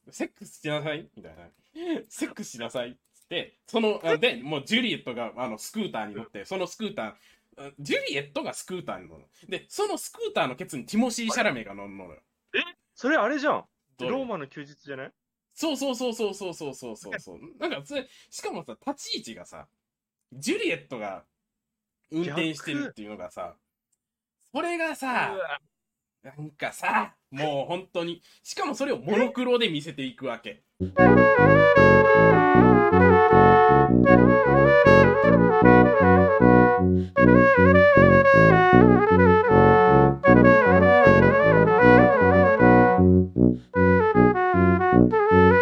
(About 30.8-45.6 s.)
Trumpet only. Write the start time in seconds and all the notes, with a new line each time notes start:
30.98 C#5
31.07 B4
31.16 C#5
31.35 B4
31.46 C#5
31.56 D5
31.75 C#5
32.04 C#5
32.32 F#4
32.62 A4
32.72 G#4
32.91 A4
33.00 B4
33.10 A4
33.29 A4
34.05 C#5
34.17 B4
34.26 C#5
34.43 B4
34.55 C#5
34.65 D5
34.84 C#5
35.04 B4
35.15 C#5
35.23 C#5 D5
35.31 C#5 D5
35.37 B4
35.50 A4
35.64 B4
35.84 D5
35.94 C#5
36.04 B4
36.17 D5
36.28 C#5
36.40 B4
37.17 C#5
37.27 B4
37.35 C#5
37.55 B4
37.66 C#5
37.74 D5
37.93 C#5
38.03 D5
38.09 C#5
38.24 C#5
38.52 F#4
38.82 A4
38.88 G#4
38.96 F#4 G#4
39.07 A4
39.18 B4
39.26 A4
39.43 B4
39.48 A4
40.24 C#5
40.35 B4
40.43 C#5
40.62 B4
40.72 C#5
40.81 D5
41.01 C#5
41.21 B4
41.31 C#5
41.40 D5
41.52 B4
41.66 A4
41.79 B4
41.98 D5
42.10 C#5
42.17 B4
42.32 D5
42.43 C#5
42.58 B4
43.75 B4
44.00 A4
44.14 G#4
44.34 F#4
44.54 F4
44.79 F#4
45.12 A4
45.20 G#4
45.26 A4
45.51 B4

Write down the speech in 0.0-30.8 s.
セックスしなさいみたいな。セックスしなさいっつって、その、あで、もうジュリエットが、あの、スクーターに乗って、そのスクーター、あジュリエットがスクーターに乗る。で、そのスクーターのケツにティモシー・シャラメが乗るのよ。それあれじゃん。ローマの休日じゃない？そうそうそうそうそうそうそうそうそう。なんか、それ、しかもさ、立ち位置がさ、ジュリエットが運転してるっていうのがさ、それがさ、なんかさ、もう本当に、しかもそれをモノクロで見せていくわけ。